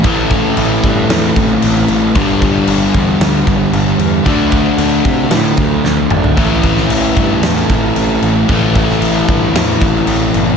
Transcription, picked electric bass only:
\new Staff \with { instrumentName = "Picked electric bass" } { \clef bass \time 4/4 \key a \dorian \tempo 4 = 114 a,,4 a,,8 g,8 e,8 a,,8 a,,8 a,,8 | g,,4 g,,8 e,8 d,8 g,,8 g,,8 e,8 | d,4 d,8 c8 a,8 d,8 d,8 gis,,8 | a,,4 a,,8 g,8 e,8 a,,8 a,,8 a,,8 |
a,,4 a,,8 g,8 e,8 a,,8 a,,8 fis,,8 | }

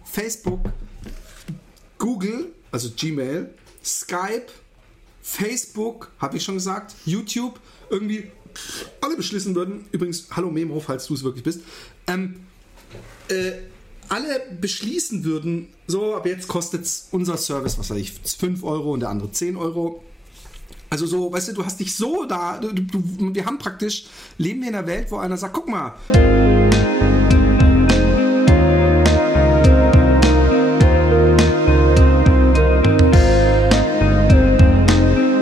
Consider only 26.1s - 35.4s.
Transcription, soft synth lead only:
\new Staff \with { instrumentName = "Soft synth lead" } { \time 4/4 \key aes \major \tempo 4 = 103 bes'8 aes'4 r4. c''4 | des''4 ees''4 c''4 bes'4 | c''8 bes'4 r4. bes'4 | c''4 ees''4 c''4 c''4 | }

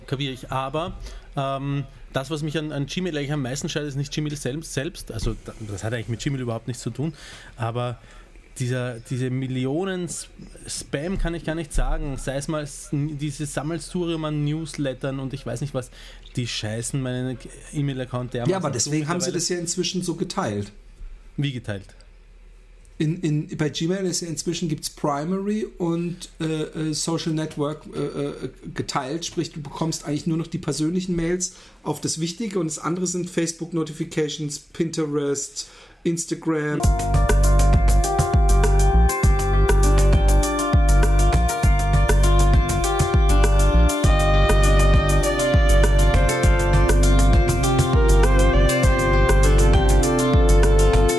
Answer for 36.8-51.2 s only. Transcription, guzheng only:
\new Staff \with { instrumentName = "Guzheng" } { \time 4/4 \key g \minor \tempo 4 = 100 f''16 r16 d''8 f'8 c''16 r16 g'16 f'8 g'8 g''16 r16 c''16 | g'16 r16 g'16 r16 d'16 r16 g''8 d''16 f'16 r16 bes'8 f'16 r16 bes'16 | f''16 r16 d''8 f'8 c''16 r16 g'16 f'16 r16 d'16 r16 f'16 r16 f'16 | g'16 r16 g'16 r16 d'16 r16 g''8 d''16 f'16 r16 a'8 f'16 r16 a'16 |
f''16 r16 d''8 f'8 c''16 r16 g'16 f'8 g'8 g''16 r16 c''16 | g'16 r16 g'16 r16 d'16 r16 g''8 d''16 f'16 r16 a'8 f'16 r16 a'16 | }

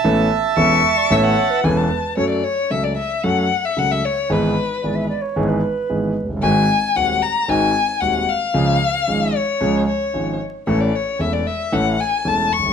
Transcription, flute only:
\new Staff \with { instrumentName = "Flute" } { \time 4/4 \key a \major \tempo 4 = 113 r4 e''8. d''16 cis''8. b'4~ b'16 | \key fis \minor r1 | r4 d''16 e''16 d''16 cis''8 b'4. r16 | r1 |
r1 | r1 | }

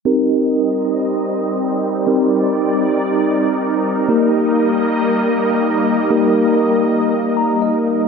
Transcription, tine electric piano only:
\new Staff \with { instrumentName = "Tine electric piano" } { \time 4/4 \key c \minor \tempo 4 = 119 << { r1 | r1 | r1 | r2 r8 bes''8 ees''4 | } \\ { <c' ees' g' bes'>1 | <c' ees' g' bes'>1 | <bes ees' g' bes'>1 | <bes ees' g' bes'>1 | } >> }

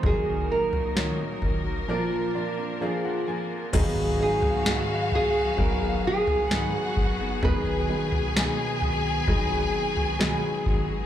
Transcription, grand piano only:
<<
  \new Staff \with { instrumentName = "Grand piano" } { \time 4/4 \key aes \dorian \tempo 4 = 65 << { r2 r8 d''8 f''16 ges''16 aes''8 | r1 | r1 | } \\ { <f ges ees' bes'>4 <ges ees' des''>4 <f d' bes'>4 <f d' aes'>4 | <ges ces' ees' aes'>8 <ges ces' ees' aes'>8 <ges ces' ees' aes'>4 <ges ces' ees' bes'>4 <ges ces' ees' aes'>4 | <fis b dis' gis'>8 <fis b dis' b'>8 <fis b dis' gis'>4 <fis b dis' gis'>4 <fis b dis' gis'>4 | } >> }
  \new Staff \with { instrumentName = "Grand piano" } { \clef bass \time 4/4 \key aes \dorian bes,2 bes,2 | <aes, ees>1 | b,1 | }
>>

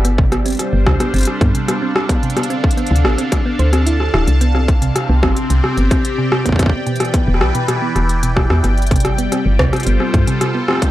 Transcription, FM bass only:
\new Staff \with { instrumentName = "FM bass" } { \clef bass \time 4/4 \key g \mixolydian \tempo 4 = 110 g,,4 r16 g,,16 d,16 r16 g,,16 r16 g,16 r4 r16 | r4 r16 d,16 a,,16 r8. d,4 d,,16 c,16~ | c,4 r16 c,16 g,,16 r16 c,16 r16 g,,16 r4 r16 | r4 r16 e,,16 b,,16 r8. e,,4 e,16 g,,16~ |
g,,4 r16 g,,16 d,16 r16 g,,16 r16 g,16 r4 r16 | }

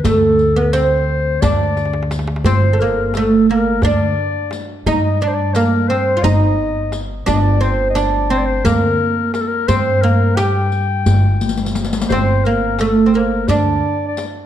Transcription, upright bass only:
\new Staff \with { instrumentName = "Upright bass" } { \clef bass \time 7/8 \tempo 4 = 87 d,2 d,4. | g,,2 d,8 r4 | g,2 g,,4. | g,,2 d,8 r4 |
g,2 g,,4. | g,,2 d,8 r4 | }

